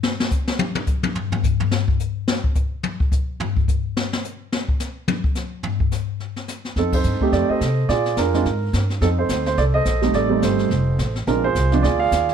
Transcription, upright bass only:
X:1
M:4/4
L:1/8
Q:"Swing" 1/4=214
K:Fmix
V:1 name="Upright bass" clef=bass
z8 | z8 | z8 | z8 |
z8 | z8 | F,,2 G,, z F,, z C,2 | B,,2 F,,2 _A,,2 G,,2 |
F,,2 D,,2 C,,2 B,,,2 | A,,,2 G,,,2 F,,,2 A,,,2 | B,,,2 C,,2 D,,2 E,,2 |]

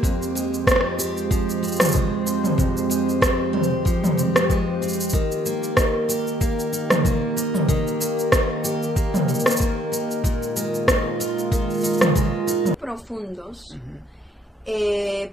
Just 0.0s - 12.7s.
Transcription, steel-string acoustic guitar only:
X:1
M:4/4
L:1/8
Q:"Swing 16ths" 1/4=94
K:Eb
V:1 name="Steel-string acoustic guitar"
F,, A, C G F, C A, C | F,, A, C G F, C A, C | E, B, E G B, E B, E | E, B, E G B, E B, E |
B,, A, E F E, E A, E |]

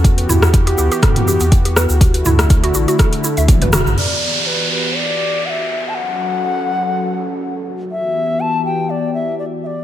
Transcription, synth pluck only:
X:1
M:4/4
L:1/16
Q:"Swing 16ths" 1/4=122
K:Edor
V:1 name="Synth pluck"
z2 E E z G G G A z G B, z G B z | z2 E E z F F F A z E e z B F z | z16 | z16 |
z16 |]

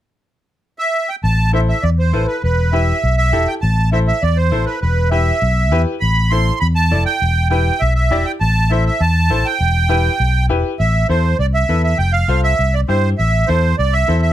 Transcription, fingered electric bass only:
X:1
M:4/4
L:1/8
Q:1/4=201
K:Am
V:1 name="Fingered electric bass" clef=bass
z8 | A,,,4 E,,2 A,,, z | E,,,4 B,,,2 E,,, z | A,,,4 E,,2 A,,, z |
E,,,4 B,,,2 E,, z | A,,,4 E,,2 F,,, z | E,,,4 B,,,2 E,,, z | A,,,4 E,,2 A,,, z |
E,,,4 B,,,2 E,,, z | A,,,2 E,,2 C,,2 E,,2 | F,,,2 C,,2 C,,2 G,,2 | A,,,2 E,,2 C,,2 E,,2 |]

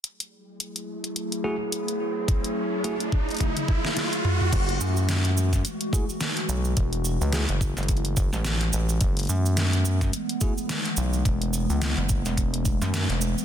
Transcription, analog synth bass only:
X:1
M:4/4
L:1/16
Q:"Swing 16ths" 1/4=107
K:F#m
V:1 name="Analog synth bass" clef=bass
z16 | z16 | F,,,2 F,,6 z6 B,,,2 | E,,,3 C,,2 F,,,2 F,,,3 F,,, A,,,3 A,,,2 |
F,,,2 F,,6 z6 B,,,2 | E,,,3 C,,2 F,,,2 E,,,4 F,,2 E,,,2 z |]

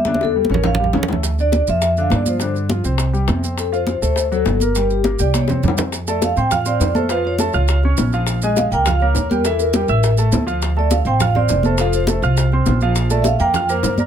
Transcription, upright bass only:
X:1
M:4/4
L:1/8
Q:1/4=205
K:F
V:1 name="Upright bass" clef=bass
E,,3 A,,,3 D,,2- | D,,3 F,,3 G,,2- | G,,3 C,,3 F,,2- | F,,3 D,,3 G,,,2- |
G,,,3 C,,3 F,,2- | F,,3 A,,3 F,,2- | F,,3 ^C,,3 B,,,2- | B,,,3 _D,,3 E,,2- |
E,,3 A,,,3 D,,2- | D,,3 A,,,3 F,,,2- | F,,,3 C,,3 B,,,2- | B,,,3 F,,3 G,,2 |]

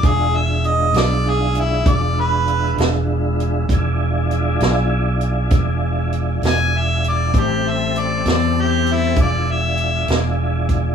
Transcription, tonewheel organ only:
X:1
M:12/8
L:1/8
Q:3/8=66
K:Ephr
V:1 name="Tonewheel organ"
[D,F,^G,E]12 | [F,DE^G]12 | [G,CEA]6 [F,DE^G]6 |]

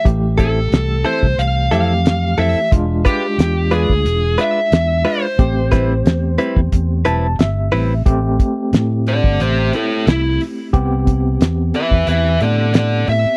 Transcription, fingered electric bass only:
X:1
M:4/4
L:1/16
Q:1/4=90
K:Am
V:1 name="Fingered electric bass" clef=bass
A,,,4 C,,2 z C,, C,,2 F,,4 F,, z | E,,,2 z2 E,,3 D,, E,,,2 z2 E,,2 z2 | A,,,4 E,,2 z E,, E,,2 E,,,2 G,,,2 A,,,2 | A,,,2 z2 A,,3 G,,, A,,,2 z2 C,,2 z2 |
C,,4 E,,2 z E,, E,,2 A,,4 A,, z |]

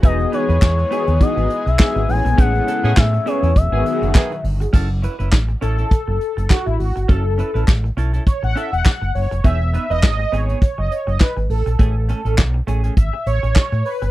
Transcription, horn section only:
X:1
M:4/4
L:1/16
Q:"Swing 16ths" 1/4=102
K:F#dor
V:1 name="Horn section"
z16 | z3 [E,CG] z4 z [D,B,G] z2 [D,B,G]2 z2 | z16 | z16 |
z16 | z16 |]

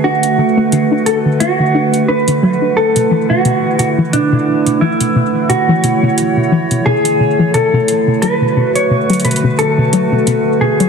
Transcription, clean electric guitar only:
X:1
M:4/4
L:1/16
Q:"Swing 16ths" 1/4=88
K:Emix
V:1 name="Clean electric guitar"
F6 A2 F4 B4 | A3 F3 F2 D4 E4 | F8 G4 A4 | B3 c3 B2 A6 G2 |]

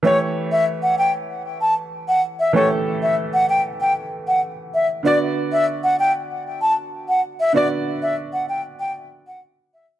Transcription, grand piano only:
X:1
M:4/4
L:1/8
Q:1/4=96
K:Amix
V:1 name="Grand piano"
[E,A,Gc]8 | [E,A,GA]8 | [D,B,Fd]8 | [D,B,Fd]8 |]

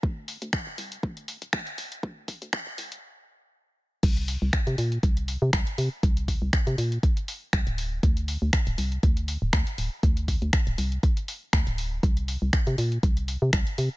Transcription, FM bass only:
X:1
M:4/4
L:1/16
Q:"Swing 16ths" 1/4=120
K:Dphr
V:1 name="FM bass" clef=bass
D,,3 D,, z D,,, C,,2 D,,3 D,,, D,, z D,,, z | D,,3 D,, z D,,, C,,2 z8 | C,,3 C,, z C, B,,2 C,,3 C, C,, z C, z | C,,3 C,, z C, B,,2 z4 C,, D,,,3 |
D,,3 D,, z D,,, C,,2 D,,3 D,,, D,, z D,,, z | D,,3 D,, z D,,, C,,2 z4 D,, D,,,3 | C,,3 C,, z C, B,,2 C,,3 C, C,, z C, z |]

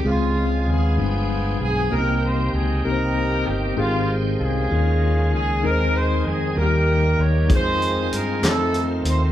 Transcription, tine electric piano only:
X:1
M:6/8
L:1/8
Q:3/8=64
K:Ab
V:1 name="Tine electric piano"
[A,CFA]2 z [G,A,=B,=DF]2 z | [B,CDEGB]2 z [B,CEGBc]2 z | [A,CEGA]2 z [B,DEFA]2 z | [A,CEABc]2 z [G,B,EFGB]2 z |
[A,CEFA]2 z [=A,CEF=A]2 z |]
V:2 name="Tine electric piano" clef=bass
D,3 G,,3 | C,3 z3 | A,,3 E,3 | E,3 E,3 |
z6 |]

